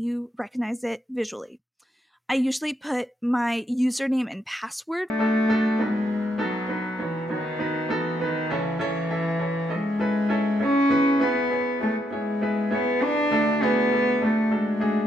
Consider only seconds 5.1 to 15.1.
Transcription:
5.10 5.76 D2 soft
5.10 5.76 D3 medium
5.10 5.19 A3 medium
5.10 5.84 A3 medium
5.10 5.19 D4 medium
5.10 5.20 F#4 medium
5.10 5.20 A4 medium
5.19 5.43 A3 medium
5.19 5.43 D4 medium
5.19 5.44 F#4 medium
5.19 5.44 A4 medium
5.48 5.73 A3 medium
5.48 5.73 D4 medium
5.48 5.74 F#4 medium
5.48 5.74 A4 medium
5.79 8.16 B1 medium
5.79 8.16 B2 medium
5.79 6.28 B3 medium
5.79 6.28 D#4 medium
5.79 6.28 F#4 medium
5.79 6.28 B4 medium
5.83 6.44 G#3 medium
6.38 6.63 B3 medium
6.38 6.63 D#4 medium
6.38 6.63 F#4 medium
6.38 6.63 A4 medium
6.43 7.04 F#3 medium
6.68 6.93 B3 medium
6.68 6.93 D#4 medium
6.68 6.94 F#4 medium
6.68 6.94 B4 medium
6.99 7.32 E3 medium
6.99 7.23 B3 medium
6.99 7.23 D#4 medium
6.99 7.24 F#4 medium
6.99 7.24 C#5 medium
7.29 7.94 D#3 medium
7.29 7.53 B3 medium
7.29 7.54 D#4 medium
7.29 7.54 F#4 medium
7.29 7.54 C#5 medium
7.59 7.83 B3 medium
7.59 7.83 D#4 medium
7.59 7.84 F#4 medium
7.59 7.84 B4 medium
7.89 8.25 E3 medium
7.89 8.13 B3 medium
7.89 8.14 D#4 medium
7.89 8.14 F#4 medium
7.89 8.14 A4 medium
8.19 8.44 B3 medium
8.19 8.44 D#4 medium
8.19 8.44 F#4 medium
8.19 8.45 B4 medium
8.24 8.53 D#3 medium
8.50 10.87 C#2 medium
8.50 10.87 C#3 medium
8.50 8.81 E3 medium
8.50 8.74 C#4 medium
8.50 8.74 E4 medium
8.50 8.75 A4 medium
8.50 8.75 C#5 medium
8.79 9.76 E3 medium
8.79 9.04 C#4 medium
8.79 9.04 E4 medium
8.79 9.04 A4 medium
8.79 9.04 C#5 medium
9.10 9.34 C#4 medium
9.10 9.34 E4 medium
9.10 9.34 A4 medium
9.10 9.34 E5 medium
9.39 9.64 C#4 medium
9.39 9.64 E4 medium
9.39 9.64 A4 soft
9.39 9.64 C#5 medium
9.68 9.93 C#4 medium
9.68 9.94 E4 medium
9.68 9.94 A4 medium
9.68 9.94 D#5 medium
9.74 10.65 G#3 medium
9.99 10.23 C#4 medium
9.99 10.24 E4 medium
9.99 10.24 A4 medium
9.99 10.24 B4 medium
10.29 10.53 C#4 medium
10.29 10.54 E4 medium
10.29 10.54 A4 medium
10.29 10.54 C#5 medium
10.60 10.84 C#4 medium
10.60 11.24 C#4 loud
10.60 10.84 E4 medium
10.60 10.84 A4 soft
10.60 10.84 C#5 medium
10.89 13.26 E2 medium
10.89 13.26 E3 medium
10.89 11.14 B3 medium
10.89 11.14 E4 medium
10.89 11.14 G#4 medium
10.89 11.14 B4 medium
11.20 11.44 B3 medium
11.20 11.82 B3 medium
11.20 11.44 E4 medium
11.20 11.44 G#4 medium
11.20 11.45 B4 medium
11.50 11.74 B3 medium
11.50 11.74 E4 medium
11.50 11.74 G#4 medium
11.50 11.75 C#5 medium
11.80 11.95 A3 medium
11.80 12.04 B3 medium
11.80 12.04 E4 soft
11.80 12.04 G#4 medium
11.80 12.05 C#5 medium
12.11 12.75 G#3 medium
12.11 12.34 B3 medium
12.11 12.35 E4 medium
12.11 12.35 G#4 medium
12.11 12.35 C#5 medium
12.41 12.65 B3 medium
12.41 12.65 E4 medium
12.41 12.65 G#4 medium
12.41 12.65 B4 medium
12.71 12.94 B3 medium
12.71 13.04 B3 medium
12.71 12.95 E4 medium
12.71 12.95 G#4 medium
12.71 12.95 C#5 medium
13.00 13.24 B3 medium
13.00 13.64 D4 loud
13.00 13.24 E4 medium
13.00 13.25 G#4 medium
13.00 13.25 B4 medium
13.31 15.07 D2 medium
13.31 15.07 D3 medium
13.31 13.54 A3 medium
13.31 13.55 D4 medium
13.31 13.55 F#4 medium
13.31 13.55 A4 medium
13.61 13.85 A3 medium
13.61 14.25 B3 medium
13.61 13.85 D4 medium
13.61 13.85 F#4 medium
13.61 13.85 G#4 loud
13.91 14.15 A3 medium
13.91 14.15 D4 medium
13.91 14.15 F#4 medium
13.91 14.15 A4 medium
14.21 14.45 A3 medium
14.21 14.55 A3 medium
14.21 14.45 D4 medium
14.21 14.45 F#4 medium
14.21 14.45 A4 medium
14.51 15.07 G#3 medium
14.51 14.74 A3 medium
14.51 14.74 D4 medium
14.51 14.75 F#4 medium
14.51 14.75 A4 medium
14.80 15.04 A3 medium
14.80 15.04 D4 medium
14.80 15.04 F#4 medium
14.80 15.05 G#4 medium

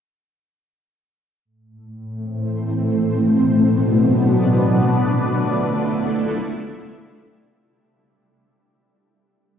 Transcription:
1.45 2.99 A2 medium
2.97 4.52 B2 medium
3.32 5.14 B3 medium
3.67 5.14 D4 medium
4.52 6.06 D3 medium
4.65 6.07 A3 medium
5.23 7.61 E4 medium
6.06 7.60 C3 medium

